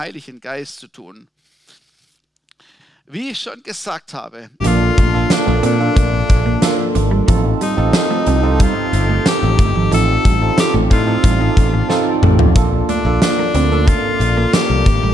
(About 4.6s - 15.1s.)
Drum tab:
HH |x-x-x-x-x-x-x-x-|x-x-x-x-x-x-x-x-|x-x-x-x-x-x-----|x-x-x-x-x-x-x-x-|
TB |----------------|----------------|----x-----------|----x-------x---|
SD |----o-------o---|----o-------o---|----o-------o---|----o-------o---|
T2 |----------------|----------------|--------------o-|----------------|
FT |----------------|----------------|---------------o|----------------|
BD |--o-----o-o-----|o-------o-----o-|--o---o-o-o-----|o-------o-----o-|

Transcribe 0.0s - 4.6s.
Heiligen Geist zu tun? Wie ich schon gesagt habe,